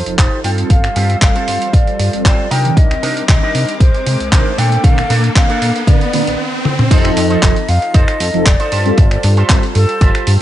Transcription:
Already playing: D#4 F4 A4 C5, riser
0.06 F1 F3 C4 D#4 A4, muted clean electric guitar stroke, closed hi-hat
0.18 F1 D#4 F4 G4 C5, kick, clap, closed hi-hat
0.44 G2 G3 C4 F4 A4 C5 G5, open hi-hat
0.57 G3 C4 F4 A4, closed hi-hat
0.70 G1 F5, kick, closed hi-hat
0.84 finger snap, closed hi-hat
0.96 G2 C4 F4 G4, open hi-hat
1.10 closed hi-hat
1.21 G1 G3 C4 F4 A4 F5, kick, clap, closed hi-hat
1.35 C4 F4 A4, closed hi-hat
1.48 G2 C5, open hi-hat
1.62 closed hi-hat
1.73 G1 D5 F5, kick, closed hi-hat
1.87 closed hi-hat
1.99 G2, muted clean electric guitar stroke, open hi-hat
2.13 G1 G3 C4 F4 A4, muted clean electric guitar stroke, closed hi-hat
2.25 G1 C4 F4 C5 D5 G5, kick, clap, closed hi-hat
2.51 C3 C4 D4 D#4 A#4 G5 A#5 D6, open hi-hat
2.64 D#3 C4 D4 A#4, closed hi-hat
2.77 C2 D#5, kick, closed hi-hat
2.91 finger snap, closed hi-hat
3.03 C3 D4 D#4 A#4, open hi-hat
3.17 closed hi-hat
3.28 C2 D#3 C4 D4 A#4 D#5, kick, clap, closed hi-hat
3.43 D4 D#4 A#4
3.55 C3, open hi-hat
3.69 closed hi-hat
3.80 C2 C5, kick, closed hi-hat
3.94 closed hi-hat
4.06 C3, muted clean electric guitar stroke, open hi-hat
4.20 C2, muted clean electric guitar stroke, closed hi-hat
4.32 C2 D#3 C4 D4 D#4 A#4 C5, kick, clap, closed hi-hat
4.58 A#2 A#3 D4 A4 G5, open hi-hat
4.72 closed hi-hat
4.84 A#1 D3 C4 D4 F5, kick, closed hi-hat
4.98 finger snap, closed hi-hat
5.10 A#2 A#3 D4 A4, open hi-hat
5.24 closed hi-hat
5.35 A#1 D3 C4 D4 A#4 F5, kick, clap, closed hi-hat
5.49 A#3 D4 A4, closed hi-hat
5.62 A#2, open hi-hat
5.76 closed hi-hat
5.87 A#1 D3 C4 D4 A#4 D5, kick, closed hi-hat
6.01 closed hi-hat
6.13 A#2 D3 C4 D4 A#4, muted clean electric guitar stroke, open hi-hat
6.27 A#1, muted clean electric guitar stroke, closed hi-hat
6.65 high tom
6.79 mid tom
6.90 F1 F3 C4 D#4 F4 A4 C5 D#5, kick, closed hi-hat, crash
7.05 finger snap, closed hi-hat
7.17 F2, open hi-hat
7.30 D#4 F4 A4 C5, closed hi-hat
7.43 F1, kick, clap, closed hi-hat
7.56 closed hi-hat
7.69 F2 F5, open hi-hat
7.82 muted clean electric guitar stroke, closed hi-hat
7.94 F1 D#4 F4 A4 C5 D#5, kick, closed hi-hat
8.08 finger snap, closed hi-hat
8.20 F2, open hi-hat
8.33 F1 F3 C4 D#4 A4, closed hi-hat
8.46 F1 D5, kick, clap, closed hi-hat
8.59 D#4 F4 A4 C5, closed hi-hat
8.72 G2 G3 F4 G4 A4 C5, open hi-hat
8.85 G3 C4 F4 A4, closed hi-hat
8.98 G1 D5, kick, closed hi-hat
9.11 finger snap, closed hi-hat
9.23 G2, open hi-hat
9.37 F4 G4 A4 C5, closed hi-hat
9.49 G1 G3 C4 F4 A4, kick, clap, closed hi-hat
9.63 closed hi-hat
9.75 G2 A4, open hi-hat
9.89 muted clean electric guitar stroke, closed hi-hat
10.01 G1 F4 G4 A4 C5, kick, closed hi-hat
10.15 finger snap, closed hi-hat
10.27 G2, open hi-hat

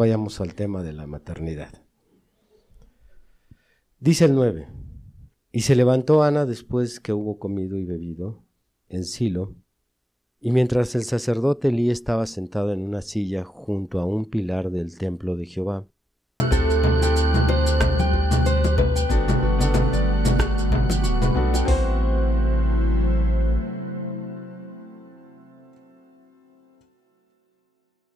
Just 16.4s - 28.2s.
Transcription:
Already playing: D3 G3 A3 C4 F#4 G4 E5 F#6
16.51 D2 C4 E4 G4 A4, kick, shaker
16.70 shaker
16.84 low conga
16.99 C4 E4 G4 A4 G5, high bongo, shaker
17.16 shaker
17.34 high conga, low conga, shaker
17.48 G4 C5, high bongo
17.67 shaker
17.81 kick, cross-stick, low conga, shaker
17.99 G5, high conga, shaker
18.13 kick, high bongo
18.31 low conga, shaker
18.46 G4 C5, shaker
18.64 high bongo, high conga, shaker
18.78 B4, kick, low conga
18.96 G5, shaker
19.09 G1 D3 A3 B3 D4 F#4 A4 F#5, kick, shaker
19.28 high bongo, low conga, shaker
19.43 G1 F#4
19.59 B3 D4 F#5, low conga, shaker
19.63 A4
19.74 high bongo, low conga, shaker
19.93 G1 D5, high conga, shaker
20.25 low conga, shaker
20.39 F#4, kick, cross-stick, high bongo, shaker
20.58 shaker
20.71 kick, low conga
20.89 G4, high bongo, high conga, shaker
21.03 D1 F#4, shaker
21.22 B4, low conga, shaker
21.35 B1 B3 D4 F#4 A4 F#5
21.54 G5, high bongo, shaker
21.65 A1 C3 F#3 A3 C4 E4 F#4 C5, kick, open hi-hat
21.69 F#4 C5

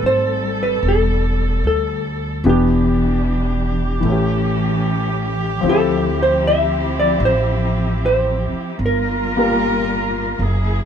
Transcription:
Already playing: G3 A3 C4 A4
0.03 G#1 C5
0.63 B4
0.83 E1
0.88 A4
1.64 D2 A4
2.43 E1 E3 B3 D4 G4
2.49 G4
4.00 A1 E3 A3
4.05 A3 C#4
4.12 G4
5.61 D2 F3 C4
5.65 F3 E4
5.69 G4 A4
6.23 C5
6.47 E5
7.00 D5
7.20 A1
7.25 C5
8.06 C5
8.53 muted upright bass stroke
8.79 G1
8.83 G3 A#3 F4 A#4
9.37 G3 A#3 F4 A#4
10.39 F#1
10.44 F#3 E4 G#4

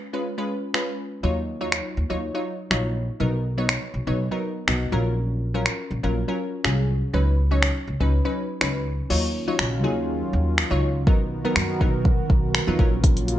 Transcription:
0.13 G#3 C#4 F4 B4
0.38 G#3 C#4 F4 B4
0.74 G#3 C#4 F4 B4, finger snap
1.23 D#2 F#3 D#4 F4 C#5
1.61 F#3 D#4 F4 C#5
1.72 finger snap
1.97 D#2
2.10 D#2 F#3 D#4 F4 C#5
2.34 F#3 D#4 F4 C#5
2.71 A#1 F#3 D#4 F4 C#5, finger snap
3.20 B1 F#3 B3 D#4 A#4
3.58 F#3 B3 D#4 C#5
3.69 finger snap
3.94 B1
4.07 B1 F#3 B3 D#4 C#5
4.31 F#3 B3 D#4 A#4
4.68 B1 F#3 B3 D#4 F#4, finger snap
4.92 A#1 F#3 C#4 F4 A#4
5.54 F#3 C#4 F4 A#4
5.66 finger snap
5.91 A#1
6.03 A#1 F#3 C#4 F4 A#4
6.28 F#3 C#4 F4 A#4
6.64 C2 F#3 C#4 F4 G#4, finger snap
7.13 C#2 F#3 C#4 D#4 B4
7.51 F#3 C#4 D#4 C#5
7.63 finger snap
7.87 C#2
8.00 C#2 F#3 C#4 D#4 B4
8.25 F#3 C#4 D#4 B4
8.61 C#2 F#3 C#4 D#4 B4, finger snap
9.10 D#2 D#3 F#3 C#4 D#4 F4 C#5, crash
9.48 F#3 D#4 F4 C#5
9.59 A#1, finger snap
9.84 D#2 F#3 D#4 F4 G#4
10.33 D#2
10.58 finger snap
10.70 C#2 F#3 D#4 F4 C#5
11.07 B1 D#3 F#3 B3 D#4 F#4 A#4, kick
11.44 F#3 B3 D#4 A#4
11.56 F#2, finger snap
11.80 B1 F#3 B3 D#4 A#4, kick
12.05 kick
12.30 B1, kick
12.55 finger snap
12.67 F2 F#3 B3 D#4 F4
12.79 A#1 C#3 F#3 A#3 C#4 F4 A#4, kick
13.04 kick, closed hi-hat
13.17 closed hi-hat
13.28 closed hi-hat

